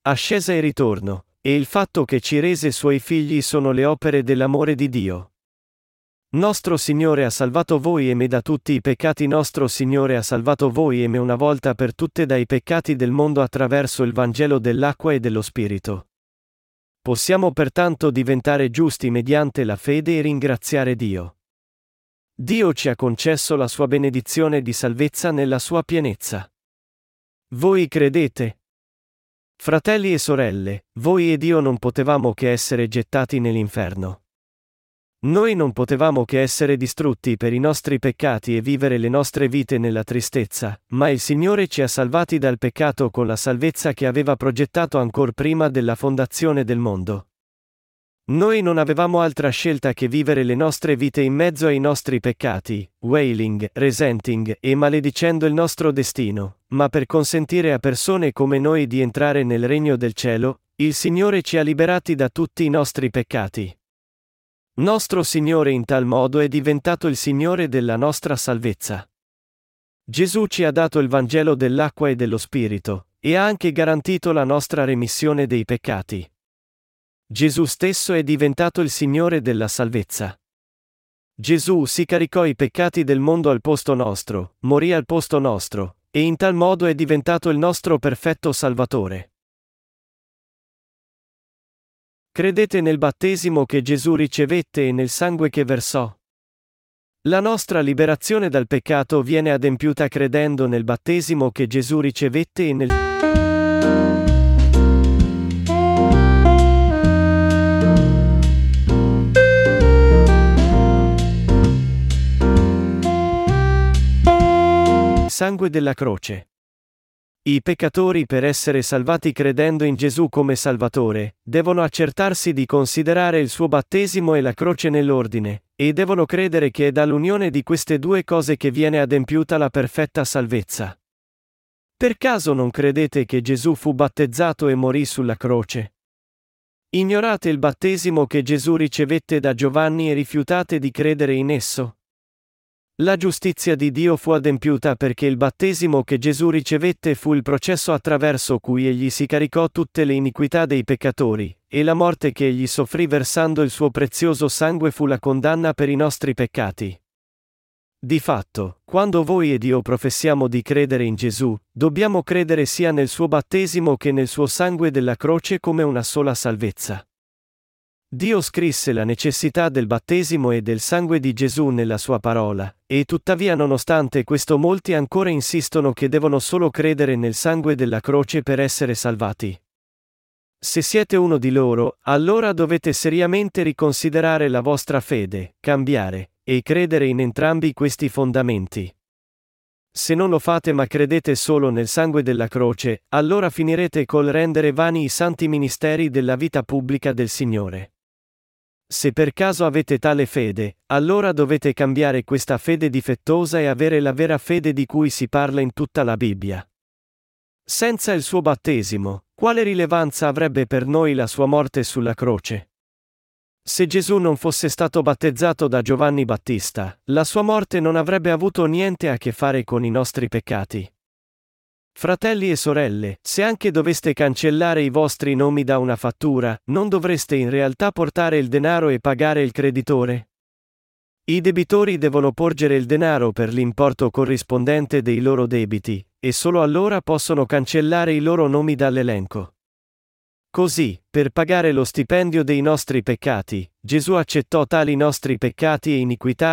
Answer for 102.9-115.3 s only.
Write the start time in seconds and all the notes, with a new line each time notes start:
Already playing: D#2 G4
103.20 D#4, ride
103.34 F2, ride
103.82 G3 C4 F4 A#4, hi-hat pedal, ride
104.26 C2, ride
104.58 snare
104.73 G3 C4 F4 A#4, hi-hat pedal, ride
105.04 ride
105.19 F2, ride
105.51 ride
105.66 F4, hi-hat pedal, ride
105.96 G3 C4 F4 A#4, ride
106.10 C2 G4, ride
106.45 F4
106.58 hi-hat pedal, ride
106.88 F#2 D#4
107.03 F2, ride
107.50 hi-hat pedal, ride
107.81 F3 A#3 D#4 A4, ride
107.95 C2, ride
108.43 hi-hat pedal, ride
108.73 ride
108.87 A#1 G3 C4 F4 A#4, ride
109.35 C5, hi-hat pedal, ride
109.65 A3 D4 G4 C5, ride
109.79 C2 A#4, ride
110.11 F3 A#3 D#4 A4
110.26 G4, hi-hat pedal, ride
110.57 F4, snare, ride
110.71 A#1 G3 C4 F4 A#4
111.18 hi-hat pedal, ride
111.48 G1 G3 C4 F4 A#4, ride
111.63 C2, ride
112.10 hi-hat pedal, ride
112.41 G3 C4 F4 A#4, ride
112.55 F2, ride
113.03 F4, hi-hat pedal, ride
113.32 muted upright bass stroke
113.47 C2 G4, ride
113.94 hi-hat pedal, ride
114.24 E2 F4, ride
114.40 F2, ride
114.86 G3 C4 F4 A#4, hi-hat pedal, ride
115.16 D#2, ride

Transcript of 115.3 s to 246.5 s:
sangue della croce. I peccatori per essere salvati credendo in Gesù come Salvatore, devono accertarsi di considerare il suo battesimo e la croce nell'ordine, e devono credere che è dall'unione di queste due cose che viene adempiuta la perfetta salvezza. Per caso non credete che Gesù fu battezzato e morì sulla croce? Ignorate il battesimo che Gesù ricevette da Giovanni e rifiutate di credere in esso? La giustizia di Dio fu adempiuta perché il battesimo che Gesù ricevette fu il processo attraverso cui egli si caricò tutte le iniquità dei peccatori, e la morte che egli soffrì versando il suo prezioso sangue fu la condanna per i nostri peccati. Di fatto, quando voi ed io professiamo di credere in Gesù, dobbiamo credere sia nel suo battesimo che nel suo sangue della croce come una sola salvezza. Dio scrisse la necessità del battesimo e del sangue di Gesù nella sua parola, e tuttavia nonostante questo molti ancora insistono che devono solo credere nel sangue della croce per essere salvati. Se siete uno di loro, allora dovete seriamente riconsiderare la vostra fede, cambiare, e credere in entrambi questi fondamenti. Se non lo fate ma credete solo nel sangue della croce, allora finirete col rendere vani i santi ministeri della vita pubblica del Signore. Se per caso avete tale fede, allora dovete cambiare questa fede difettosa e avere la vera fede di cui si parla in tutta la Bibbia. Senza il suo battesimo, quale rilevanza avrebbe per noi la sua morte sulla croce? Se Gesù non fosse stato battezzato da Giovanni Battista, la sua morte non avrebbe avuto niente a che fare con i nostri peccati. Fratelli e sorelle, se anche doveste cancellare i vostri nomi da una fattura, non dovreste in realtà portare il denaro e pagare il creditore? I debitori devono porgere il denaro per l'importo corrispondente dei loro debiti, e solo allora possono cancellare i loro nomi dall'elenco. Così, per pagare lo stipendio dei nostri peccati, Gesù accettò tali nostri peccati e iniquità